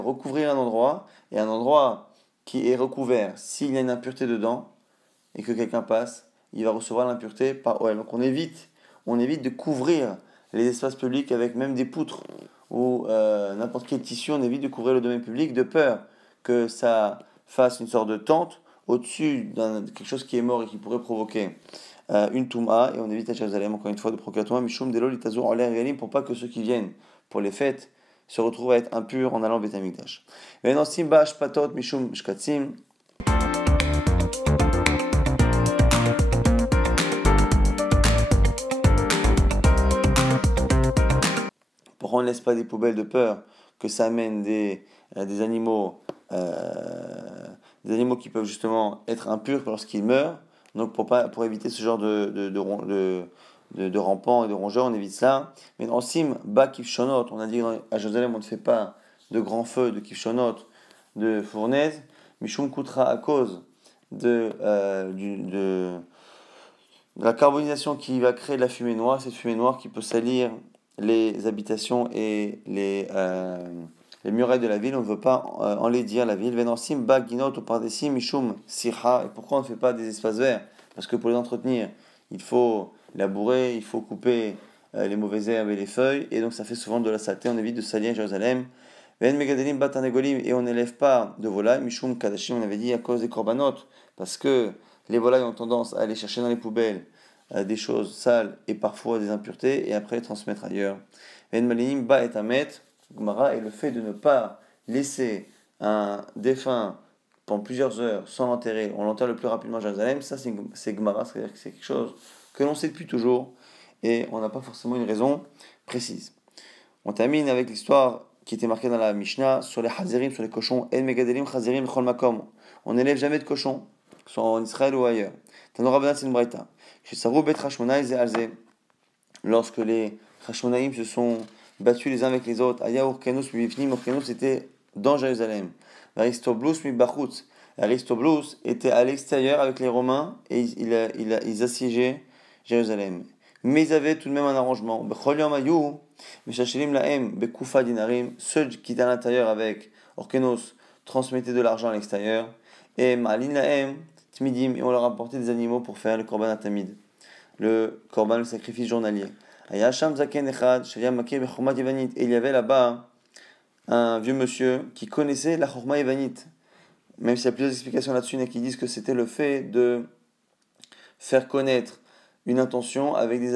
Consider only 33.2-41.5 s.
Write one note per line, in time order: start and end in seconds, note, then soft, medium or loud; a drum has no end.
33.27 33.46 D2 loud
33.27 34.08 F3 medium
33.27 34.08 C4 medium
33.27 33.34 D4 medium
33.27 34.08 D4 medium
33.27 34.08 A4 loud
33.27 kick loud
33.27 closed hi-hat medium
33.41 closed hi-hat medium
33.53 34.03 D5 loud
33.53 muted clean electric guitar stroke soft
33.53 closed hi-hat medium
33.67 33.77 D2 loud
33.67 33.74 C4 medium
33.67 kick medium
33.67 closed hi-hat soft
33.80 33.99 D2 medium
33.80 33.87 C4 medium
33.80 finger snap loud
33.80 closed hi-hat medium
33.94 closed hi-hat medium
34.07 34.26 F2 loud
34.07 34.35 A#4 medium
34.07 muted clean electric guitar stroke soft
34.07 kick medium
34.07 closed hi-hat medium
34.20 34.27 D4 medium
34.20 closed hi-hat medium
34.33 34.75 C5 loud
34.33 muted clean electric guitar stroke soft
34.33 closed hi-hat medium
34.46 34.56 D2 medium
34.46 34.54 D4 medium
34.46 closed hi-hat soft
34.60 34.69 D2 medium
34.60 35.20 F3 medium
34.60 35.20 C4 medium
34.60 35.21 D4 medium
34.60 34.67 F4 medium
34.60 35.21 A4 medium
34.60 kick medium
34.60 closed hi-hat medium
34.73 34.83 F2 medium
34.73 34.88 A#4 medium
34.73 closed hi-hat medium
34.86 34.96 D2 loud
34.86 35.26 C5 medium
34.86 finger snap loud
34.86 closed hi-hat medium
34.99 35.07 C4 medium
34.99 closed hi-hat medium
35.13 35.22 D2 loud
35.13 muted clean electric guitar stroke soft
35.13 kick medium
35.13 closed hi-hat medium
35.26 35.36 C2 loud
35.26 35.34 D4 medium
35.26 closed hi-hat medium
35.39 35.68 A#1 loud
35.39 36.20 F3 medium
35.39 35.47 A#3 medium
35.39 36.20 C4 medium
35.39 36.21 D4 medium
35.39 36.21 A#4 loud
35.39 kick loud
35.39 closed hi-hat medium
35.53 closed hi-hat medium
35.66 36.21 D5 loud
35.66 muted clean electric guitar stroke soft
35.66 closed hi-hat medium
35.79 35.89 A#1 loud
35.79 35.87 C4 medium
35.79 kick loud
35.79 closed hi-hat soft
35.92 36.12 A#2 medium
35.92 snare medium
35.92 clap loud
35.92 closed hi-hat medium
36.06 36.13 A#3 medium
36.06 closed hi-hat soft
36.19 36.48 A#4 loud
36.19 muted clean electric guitar stroke soft
36.19 kick medium
36.19 closed hi-hat medium
36.32 36.42 A#1 medium
36.32 36.40 C4 medium
36.32 closed hi-hat medium
36.45 36.65 A#2 loud
36.45 36.53 C4 medium
36.45 36.86 C5 loud
36.45 kick medium
36.45 closed hi-hat medium
36.59 muted clean electric guitar stroke soft
36.59 closed hi-hat soft
36.72 37.25 F3 medium
36.72 37.25 C4 medium
36.72 37.24 D4 medium
36.72 37.25 A#4 medium
36.72 kick medium
36.72 closed hi-hat medium
36.85 36.95 A#1 medium
36.85 36.93 D4 medium
36.85 36.92 C5 medium
36.85 closed hi-hat medium
36.98 37.36 G4 medium
36.98 snare medium
36.98 clap loud
36.98 closed hi-hat medium
37.12 37.19 A#3 medium
37.12 closed hi-hat medium
37.25 37.44 G1 loud
37.25 38.10 G3 medium
37.25 38.10 A#3 medium
37.25 38.10 D4 medium
37.25 38.10 A4 medium
37.25 muted clean electric guitar stroke soft
37.25 closed hi-hat medium
37.38 37.46 A#3 medium
37.38 closed hi-hat medium
37.52 37.71 G1 loud
37.52 37.59 A3 medium
37.52 kick loud
37.52 closed hi-hat medium
37.65 closed hi-hat medium
37.78 38.33 D5 loud
37.78 muted clean electric guitar stroke soft
37.78 closed hi-hat medium
37.91 38.01 G1 medium
37.91 37.99 A#3 medium
37.91 kick medium
37.91 closed hi-hat soft
38.05 38.24 A1 medium
38.05 38.12 A3 medium
38.05 snare medium
38.05 clap loud
38.05 closed hi-hat medium
38.18 closed hi-hat medium
38.31 38.51 G1 medium
38.31 38.60 A#4 loud
38.31 muted clean electric guitar stroke soft
38.31 kick loud
38.31 closed hi-hat medium
38.45 38.52 A#3 medium
38.45 closed hi-hat medium
38.58 38.98 C5 loud
38.58 muted clean electric guitar stroke soft
38.58 closed hi-hat medium
38.71 38.79 C4 medium
38.71 closed hi-hat soft
38.84 39.04 G1 medium
38.84 39.45 G3 medium
38.84 39.45 A#3 medium
38.84 38.92 D4 medium
38.84 39.45 D4 medium
38.84 39.45 A4 medium
38.84 kick loud
38.84 closed hi-hat medium
38.98 39.13 A#4 medium
38.98 closed hi-hat soft
39.11 39.51 G4 medium
39.11 snare medium
39.11 clap loud
39.11 closed hi-hat medium
39.24 39.34 A1 loud
39.24 39.32 A#3 medium
39.24 closed hi-hat medium
39.37 39.47 F1 loud
39.37 muted clean electric guitar stroke soft
39.37 kick medium
39.37 closed hi-hat medium
39.51 39.60 G1 medium
39.51 39.58 D4 medium
39.51 closed hi-hat medium
39.64 39.93 C2 loud
39.64 40.45 G3 medium
39.64 39.71 C4 medium
39.64 40.45 C4 medium
39.64 40.45 D#4 medium
39.64 40.45 A#4 loud
39.64 kick loud
39.64 closed hi-hat medium
39.78 closed hi-hat medium
39.91 40.40 C5 loud
39.91 muted clean electric guitar stroke soft
39.91 closed hi-hat medium
40.04 40.14 C2 medium
40.04 40.11 D4 medium
40.04 kick medium
40.04 closed hi-hat soft
40.17 40.36 C3 loud
40.17 snare medium
40.17 clap loud
40.17 closed hi-hat medium
40.31 40.38 A#3 medium
40.31 closed hi-hat medium
40.44 40.72 A#4 loud
40.44 muted clean electric guitar stroke soft
40.44 kick medium
40.44 closed hi-hat medium
40.57 40.67 C2 medium
40.57 40.64 C4 medium
40.57 closed hi-hat medium
40.70 40.90 C3 loud
40.70 40.78 C4 medium
40.70 41.10 C5 loud
40.70 kick medium
40.70 closed hi-hat medium
40.84 muted clean electric guitar stroke soft
40.84 closed hi-hat soft
40.97 41.49 G3 medium
40.97 41.49 C4 medium
40.97 41.49 D#4 medium
40.97 41.49 A#4 medium
40.97 kick loud
40.97 closed hi-hat medium
41.10 41.20 C2 medium
41.10 41.18 D4 medium
41.10 41.23 C5 loud
41.10 closed hi-hat soft
41.23 41.49 G4 medium
41.23 snare medium
41.23 clap loud
41.23 closed hi-hat medium
41.37 41.44 A#3 medium
41.37 closed hi-hat medium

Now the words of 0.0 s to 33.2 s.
recouvrir un endroit, et un endroit qui est recouvert, s'il y a une impureté dedans, et que quelqu'un passe, il va recevoir l'impureté par OL. Donc on évite, on évite de couvrir les espaces publics avec même des poutres ou euh, n'importe quel tissu, on évite de couvrir le domaine public de peur que ça fasse une sorte de tente au-dessus de quelque chose qui est mort et qui pourrait provoquer euh, une touma, et on évite à Jérusalem encore une fois de provoquer mishum delo litazur en l'air pour pas que ceux qui viennent pour les fêtes se retrouvent à être impurs en allant au Betamikdash. Patot mishum shkatzim,